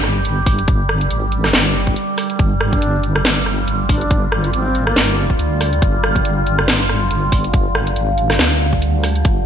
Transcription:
Already playing: G1 D3 G3 G4
0.04 cross-stick
0.25 G1, closed hi-hat
0.46 kick, open hi-hat
0.59 closed hi-hat
0.68 kick, closed hi-hat
0.89 cross-stick
1.01 closed hi-hat
1.11 G#1, closed hi-hat
1.32 closed hi-hat
1.44 cross-stick, snare
1.53 G1, snare, closed hi-hat
1.87 kick
1.96 closed hi-hat
2.18 cross-stick, open hi-hat
2.30 closed hi-hat
2.39 G1 F4, kick, closed hi-hat
2.61 cross-stick
2.73 D4, kick, closed hi-hat
2.82 closed hi-hat
3.03 closed hi-hat
3.16 cross-stick
3.25 snare, closed hi-hat
3.46 cross-stick
3.68 G1, closed hi-hat
3.89 D4, kick, open hi-hat
4.01 closed hi-hat
4.11 kick, closed hi-hat
4.32 cross-stick
4.44 F4, closed hi-hat
4.53 G#1 C4, closed hi-hat
4.75 closed hi-hat
4.87 A#3, cross-stick
4.96 G1, snare, closed hi-hat
5.30 kick
5.39 D2, closed hi-hat
5.61 cross-stick, open hi-hat
5.73 closed hi-hat
5.82 G1, kick, closed hi-hat
6.04 cross-stick
6.16 kick, closed hi-hat
6.25 closed hi-hat
6.47 closed hi-hat
6.59 cross-stick
6.68 snare, closed hi-hat
6.89 cross-stick
7.11 G1, closed hi-hat
7.32 kick, open hi-hat
7.44 closed hi-hat
7.54 kick, closed hi-hat
7.75 cross-stick
7.87 closed hi-hat
7.96 G#1, closed hi-hat
8.18 closed hi-hat
8.30 cross-stick, snare
8.39 D2, snare, closed hi-hat
8.73 kick
8.82 closed hi-hat
9.04 cross-stick, open hi-hat
9.15 closed hi-hat
9.25 G1, kick, closed hi-hat

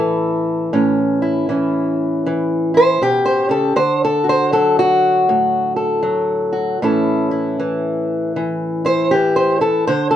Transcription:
Already playing: A2 E3 C#4 E4 A4
0.73 A2 C#4
1.22 E4
1.49 E3 C#4
2.26 E3
2.74 E4 C5
3.01 B2 G4
3.25 C5
3.49 C#3 A4
3.76 D3 C5
4.05 A4
4.24 F#4
4.29 C5
4.52 F#3 A4
4.79 F#4
5.29 A2
5.76 A4
6.03 F#3
6.53 F#4
6.82 A2 E3 C#4 E4 A4
7.31 E4
7.59 E3
8.36 E3
8.85 E4 C5
9.11 E3 G4
9.36 C5
9.61 E4 A4
9.87 D3 C5
10.11 A4

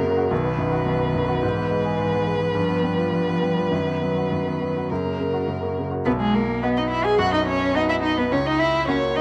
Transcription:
Already playing: F#2 C#3 A#3 F#4 A#4
0.03 C#3
0.17 F#4
0.31 B1 D#3 B4
0.44 B3
0.58 F#2
0.72 F#4
0.86 B1
1.00 B3
1.14 F#2
1.28 F#4
1.42 G#2 E3
1.57 B3
1.71 G#3
1.85 G#4
1.99 G#2
2.12 B3
2.27 G#3
2.41 G#4
2.55 G2 F3
2.69 B3
2.83 G3
2.98 F4
3.13 G2
3.27 B3
3.42 G3
3.57 F4
3.71 F#2 D#3
3.87 B3
4.02 F#3
4.17 F#4
4.32 F#2
4.47 B3
4.61 F#3
4.77 F#4
4.90 F#2 C#3 A#4
5.06 A#3
5.20 C#3
5.34 F#4
5.48 F#2
5.63 A#3
5.78 C#3
5.91 F#4
6.05 B1 B3 B4
6.20 G#3 G#4
6.34 A#3 A#4
6.63 B3 F#4 B4 D#5
6.77 D#4 D#5
6.90 E4 E5
7.05 G#4 G#5
7.19 F#2 F#4 F#5
7.33 D#4 D#5
7.47 C#4 C#5
7.75 B3 D#4 F#4 D#5
7.89 E4 E5
8.02 D#4 D#5
8.18 B3 B4
8.32 C#2 C#4 C#5
8.46 D#4 D#5
8.60 E4 E5
8.87 A#3 C#4 F#4 C#5
9.15 D#4 D#5

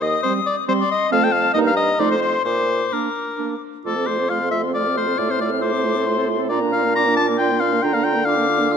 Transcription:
Already playing: D#2 D#6
0.03 D#5
0.23 G3 C4 C5
0.46 D5
0.68 G3 C4 C5 C6
0.81 D5
0.91 D#5
1.11 F2 A3 C4 F5 A5
1.24 G5
1.32 F5
1.54 G2 A#3 D#4 D#5 A#5
1.67 F5
1.76 D#5
1.99 F2 A3 D#4 D5 C6
2.11 C5
2.21 C5
2.45 A#2 C5 D6
2.93 A#3 D4 A#4
3.38 A#3 D4
3.85 F2 A3 F4 A4 D6
3.96 C4 A4
4.07 A3 F4 C5
4.19 C4 A4
4.29 A3 F4 F5 C6
4.40 C4 A4
4.51 A3 F4 E5
4.63 C4 A4
4.74 A3 F4 D5 F6
4.85 C4 A4
4.96 A3 F4 C5
5.07 C4 A4
5.18 A2 A3 F4 D5
5.29 C4 A4 C5
5.40 A3 F4 D5
5.51 C4 A4
5.61 A3 F4 C5 D6
5.73 C4 A4
5.84 A3 F4
5.96 C4 A4
6.07 A3 F4 C6
6.18 C4 A4
6.29 A3 F4
6.39 C4 A4
6.49 A#2 D4 F4 D5 A#5
6.61 A#3 D4
6.72 D4 F4 F5
6.83 A#3 D4
6.95 D4 F4 A#5 D6
7.07 A#3 D4
7.16 D4 F4 A5
7.29 A#3 D4
7.38 D4 F4 G5 C6
7.51 A#3 D4
7.60 D4 F4 F5
7.73 A#3 D4
7.82 D3 D4 F4 G5 A#5
7.94 A#3 D4 F5
8.04 D4 F4 G5
8.15 A#3 D4
8.25 D4 F4 F5 D6
8.38 A#3 D4
8.48 D4 F4
8.59 A#3 D4
8.70 D4 F4 F6

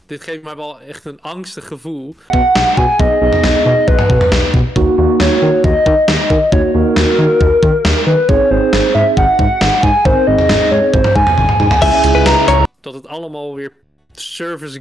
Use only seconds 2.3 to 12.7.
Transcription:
Already playing: F#5
2.33 B2, kick
2.55 B1, snare
2.77 B2 G#5, kick
2.99 B1 B3 D#4 G#4 D#5, kick
3.21 B1 B3 D#4 G#4 D#5
3.33 mid tom
3.44 B1, snare
3.66 B2 D#5
3.88 B1 B4, kick
3.99 mid tom
4.10 B2, kick
4.21 mid tom
4.32 B1, snare
4.54 B2, kick
4.76 D#2 A#3 D#4 F#4, kick
4.98 D#2 A#3 D#4 F#4
5.20 D#2 C#5, snare
5.42 D#3
5.64 D#2 D#5, kick
5.86 D#3, kick
6.08 D#2 D#5, snare
6.30 D#3, kick
6.52 D#2 A#3 D#4 F#4 C#5, kick
6.74 D#2 A#3 D#4 F#4 A#4
6.96 D#2, snare
7.19 D#3
7.41 D#2, kick
7.63 D#3, kick
7.85 D#2, snare
8.06 D#3 B4
8.28 G#1 C4 D#4 G#4 C#5, kick
8.51 G#1 C4 D#4 G#4 C5
8.73 G#1, snare
8.95 G#2 E5
9.17 G#1 F#5, kick
9.39 G#2, kick
9.61 G#1, snare
9.83 G#2 G#5, kick
10.05 G#1 C4 D#4 A#4 C5, kick
10.27 G#1 C4 D#4 G#4 D#5
10.39 mid tom
10.49 G#1, snare
10.71 G#2 C#5
10.93 G#1 C5, kick
11.04 mid tom
11.16 G#2 G#5, kick
11.27 mid tom
11.38 G#1, high tom
11.49 mid tom
11.60 G#2, mid tom
11.71 floor tom
11.82 C#2 C#3 G#3 C#4 E4 G#4 E5 G#5, kick, closed hi-hat, crash
12.04 C#2, closed hi-hat
12.15 C#2 B4
12.26 C#2 A#5, snare, closed hi-hat
12.48 C#2 C#5 A#5, closed hi-hat
12.59 C#2

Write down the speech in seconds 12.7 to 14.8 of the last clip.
dat het allemaal weer service